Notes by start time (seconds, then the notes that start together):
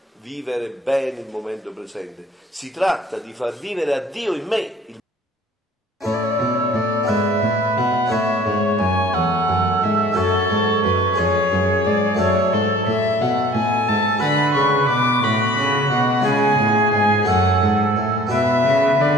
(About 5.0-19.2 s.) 6.01 C#4 E4 A4
6.05 A2 C#5
6.14 D5
6.23 C#5
6.30 D5
6.38 B2 C#5
6.46 D5
6.55 C#5
6.74 A2 D5
7.03 B3 E4 B4
7.08 G#2 B4 E5
7.43 A2
7.77 B2 F#5
8.06 C#4 E4 A4
8.11 A2 C#5 E5
8.45 G#2 C#5
8.79 F#2 G#5
9.13 E2 A4 F#5
9.48 F#2
9.82 G#2 E5
10.12 C#4 F#4 A4
10.17 F#2 A4 C#5
10.50 G#2
10.84 F#2 B4
11.14 C#4 G#4
11.18 F2 G#4 C#5
11.52 F#2
11.85 G#2 D5
12.15 A3 F#4 A4
12.19 F#2 A4 C#5
12.52 G#2 A4
12.86 A2 E5
13.21 B2 A4 F#5
13.55 A2 G#5
13.88 G#2 A5
14.18 D3 F#4 B4 B5
14.54 C#3 C#6
14.88 B2 D6
15.23 A2 F#4 B5
15.57 C#3
15.90 B2 F#5
16.20 G#3 F4 C#5
16.24 C#3 G#4 G#5
16.59 A2
16.92 G#2 G#5
17.23 A3 F#4 A4 C#5
17.28 F#2 F#5
17.62 G#2
17.96 A2
18.27 B3 F#4 D5
18.31 B2 B4 E5
18.66 C#3
19.00 D3 D5